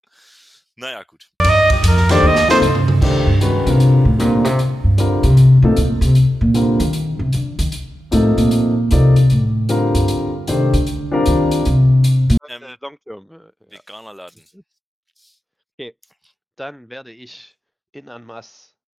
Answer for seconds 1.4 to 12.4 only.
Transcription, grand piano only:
X:1
M:4/4
L:1/8
Q:"Swing" 1/4=153
K:Cdor
V:1 name="Grand piano"
z3 [E,A,DGc] z [C,F,B,EA] z2 | [E,A,DGc] z [E,_A,_D^F=B] [=D,G,C=F_B]2 z [D,G,CFB] z | z2 [D,G,CFB] z2 [C,F,B,EA] z2 | z2 [D,G,CFB] z4 z |
z2 [C,F,B,EA]3 z [F,B,EAd] z | z2 [D,G,CFB]3 z [E,A,DGc] z | z [G,CDFB]3 z4 |]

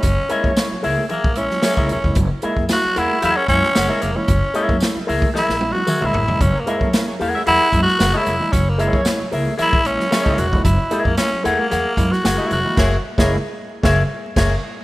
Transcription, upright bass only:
X:1
M:4/4
L:1/16
Q:1/4=113
K:F#mix
V:1 name="Upright bass" clef=bass
F,,, z2 F,, z2 C,, z2 A,,,2 z2 C,, E,,, ^E,,, | F,,, z2 F,, z2 E,, z E,, z F,, z F,,, z ^E,,, z | F,,, z2 F,, z2 C,, z2 A,,,2 z2 C,, =A,,, ^E,,, | F,,, z2 F,, z2 E,, z E,, z F,, z F,,, z ^E,,, z |
F,,,3 F,, z2 C,, z2 A,,,2 z2 C,, E,,, ^E,,, | F,,, z2 F,, z2 E,, z E,, z F,, z F,,, z ^E,,, z | F,,,2 z F,,,2 z3 F,,,2 z2 F,,,2 z2 |]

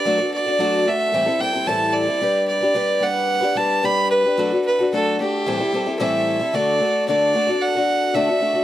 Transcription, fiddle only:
X:1
M:4/4
L:1/8
Q:1/4=111
K:Dmix
V:1 name="Fiddle"
d d2 e2 g a d- | d d2 f2 a b B- | B B A G3 e2 | d2 d2 f2 e2 |]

